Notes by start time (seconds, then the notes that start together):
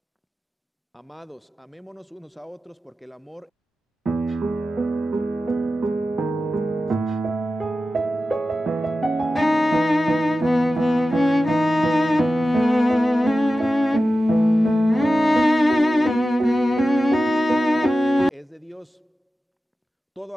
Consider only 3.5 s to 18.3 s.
4.06 E2
4.42 G#3
4.77 B3
5.13 G#3
5.47 B3
5.82 G#3
6.18 D#3
6.53 G#3
6.90 A2
7.24 E4
7.60 G#4
7.95 E4 E5
8.30 G#4 C#5
8.49 E5
8.66 E3
8.84 E5
9.02 C#4 F#5
9.19 G#5
9.35 D#4 G#5
9.72 E3
10.08 E3
10.42 E3 B3
10.76 E3 B3
11.13 E3 C#4
11.48 E3 D#4
11.83 E3
12.19 E3 B3
12.54 A3
12.90 E4
13.24 A3 C#4
13.60 C#4 E4
13.94 A3
14.29 E3
14.65 A3
15.01 C#4 D#4
15.36 B3
15.70 F#4
16.05 B3
16.40 F#4
16.44 B3
16.77 B3 C#4
17.12 D#4 F#4
17.49 B3
17.83 C#4 F#4
18.19 F#3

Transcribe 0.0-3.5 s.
Amados, amémonos unos a otros porque el amor